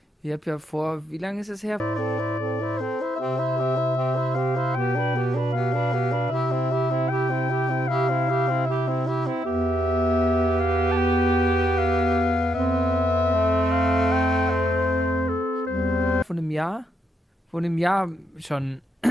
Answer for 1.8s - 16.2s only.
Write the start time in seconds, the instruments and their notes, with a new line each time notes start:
Already playing: bass clarinet A2, tenor saxophone E4, clarinet D5
1.80 alto saxophone C5
1.95 tenor saxophone C4, alto saxophone A4, clarinet D5
2.19 tenor saxophone E4, alto saxophone C5
2.39 tenor saxophone C4, alto saxophone A4
2.61 tenor saxophone E4, alto saxophone C5
2.78 tenor saxophone C4, alto saxophone A4, clarinet C5
3.01 tenor saxophone E4, alto saxophone C5
3.16 bass clarinet C3, alto saxophone G4, clarinet E5
3.20 tenor saxophone C4
3.36 tenor saxophone E4, alto saxophone C5
3.57 tenor saxophone C4, alto saxophone G4
3.76 tenor saxophone E4, alto saxophone C5
3.96 tenor saxophone C4, alto saxophone G4
4.15 tenor saxophone E4, alto saxophone C5
4.34 tenor saxophone C4, alto saxophone G4, clarinet F5
4.56 tenor saxophone E4, alto saxophone C5
4.74 bass clarinet B2, tenor saxophone B3, alto saxophone G4, clarinet G5
4.95 tenor saxophone D4, alto saxophone B4
5.15 tenor saxophone B3, alto saxophone G4
5.35 tenor saxophone D4, alto saxophone B4
5.52 tenor saxophone B3, clarinet F5
5.57 alto saxophone G4
5.73 tenor saxophone D4, alto saxophone B4
5.93 tenor saxophone B3, alto saxophone G4
6.12 tenor saxophone D4, alto saxophone B4
6.30 bass clarinet C3, tenor saxophone E4, alto saxophone G4, clarinet E5
6.51 tenor saxophone C4, alto saxophone E4
6.71 tenor saxophone E4, alto saxophone G4
6.91 tenor saxophone C4, alto saxophone E4
7.09 tenor saxophone E4, alto saxophone G4, clarinet G5
7.30 tenor saxophone C4, alto saxophone E4
7.49 tenor saxophone E4, alto saxophone G4
7.69 tenor saxophone C4, alto saxophone E4
7.88 tenor saxophone E4, alto saxophone G4, clarinet F5
8.09 tenor saxophone C4, alto saxophone E4
8.28 tenor saxophone E4, alto saxophone G4
8.48 tenor saxophone C4, alto saxophone E4
8.65 tenor saxophone E4, clarinet E5
8.69 alto saxophone G4
8.88 tenor saxophone C4, alto saxophone E4
9.07 tenor saxophone E4, alto saxophone G4
9.26 tenor saxophone C4, alto saxophone E4
9.43 bass clarinet E2, tenor saxophone B3, alto saxophone G4, clarinet E5
10.60 clarinet F5
10.92 clarinet A5
10.97 clarinet G5
11.78 clarinet F5
12.54 bass clarinet F2, alto saxophone C4, clarinet E5
13.34 tenor saxophone A3
13.72 clarinet F5
14.12 clarinet G5
14.50 clarinet C5
15.29 clarinet A4
15.67 bass clarinet E2, tenor saxophone G3, clarinet C5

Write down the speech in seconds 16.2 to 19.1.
Von einem Jahr? Von einem Jahr schon